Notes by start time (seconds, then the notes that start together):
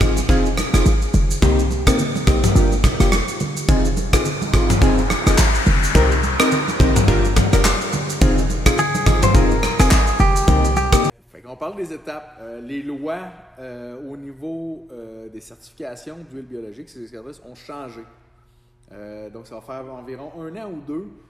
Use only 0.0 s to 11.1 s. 0.01 G#1 C4 D#4 F4 G#4, kick, cross-stick, shaker
0.17 high conga, shaker
0.29 F1 C4 D#4 F4 G#4, kick, shaker
0.46 shaker
0.57 cross-stick, high conga, shaker
0.74 F1 C4 D#4 F4 G#4, cross-stick, shaker
0.86 G#1, high conga, shaker
1.02 shaker
1.14 F1, high conga, low conga, shaker
1.31 shaker
1.42 C2 A#3 C4 D#4 G4, kick, low conga, shaker
1.59 shaker
1.71 high conga, shaker
1.87 A#3 C4 D#4 G4, kick, cross-stick, shaker
1.99 low conga, shaker
2.15 high conga, shaker
2.27 A#1 A#3 C4 D#4 G4, kick, cross-stick, shaker
2.44 mid tom, high conga, shaker
2.55 G1 A#3 D4 F4 G4, shaker
2.72 shaker
2.84 kick, cross-stick, high conga, shaker
3.00 F1 A#3 D4 F4 G4, cross-stick, shaker
3.12 cross-stick, high conga, shaker
3.28 shaker
3.40 high conga, low conga, shaker
3.57 shaker
3.68 F1 C4 D#4 F4 G#4, kick, noise sweep, low conga, shaker
3.85 shaker
3.97 high conga, shaker
4.13 C4 D#4 F4 G#4, kick, cross-stick, shaker
4.25 low conga, shaker
4.42 high conga, shaker
4.53 G#1 C4 D#4 F4 G#4, kick, cross-stick, shaker
4.70 mid tom, high conga, shaker
4.81 F1 C4 D#4 F4 G#4, kick, shaker
4.98 shaker
5.10 cross-stick, high conga, shaker
5.26 F1 C4 D#4 F4 G#4, cross-stick, shaker
5.38 G#1, clap, high conga, shaker
5.55 shaker
5.66 F1, high conga, low conga, shaker
5.83 shaker
5.95 C2 C4 D#4 G4 A#4, kick, low conga, shaker
6.12 shaker
6.23 high conga, shaker
6.39 C4 D#4 G4 A#4, cross-stick, shaker
6.51 low conga, shaker
6.68 high conga, shaker
6.80 A#1 C4 D#4 G4 A#4, kick, low conga, shaker
6.96 mid tom, high conga, shaker
7.08 G1 D4 F4 G4 A#4, kick, shaker
7.25 shaker
7.36 kick, cross-stick, mid tom, high conga, shaker
7.53 F1 D4 F4 G4 A#4, cross-stick, shaker
7.65 cross-stick, clap, high conga, shaker
7.81 shaker
7.93 high conga, low conga, shaker
8.10 shaker
8.21 F1 C4 D#4 F4 G#4, kick, low conga, shaker
8.38 shaker
8.50 high conga, shaker
8.66 C4 D#4 F4 G#4, kick, cross-stick, shaker
8.78 G#4, low conga, shaker
8.95 high conga, shaker
9.06 G#1 C4 D#4 F4 G#4, kick, cross-stick, low conga, shaker
9.23 C5, mid tom, high conga, shaker
9.34 F1 C4 D#4 F4 G#4 A#4, kick, shaker
9.51 shaker
9.63 cross-stick, high conga, shaker
9.79 F1 C4 D#4 F4 G#4, cross-stick, shaker
9.91 G#1, clap, high conga, shaker
10.07 shaker
10.19 F1 G4, high conga, low conga, shaker
10.36 shaker
10.48 C2 A#3 C4 D#4 G4, kick, low conga, shaker
10.64 shaker
10.76 G4, high conga, shaker
10.92 A#3 C4 D#4 G4, kick, cross-stick, shaker
11.04 low conga, shaker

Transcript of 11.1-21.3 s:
fait qu'on parle des étapes. Euh, les lois euh, au niveau euh, des certifications d'huile biologique, ces excavatrices ont changé. Donc, ça va faire environ un an ou deux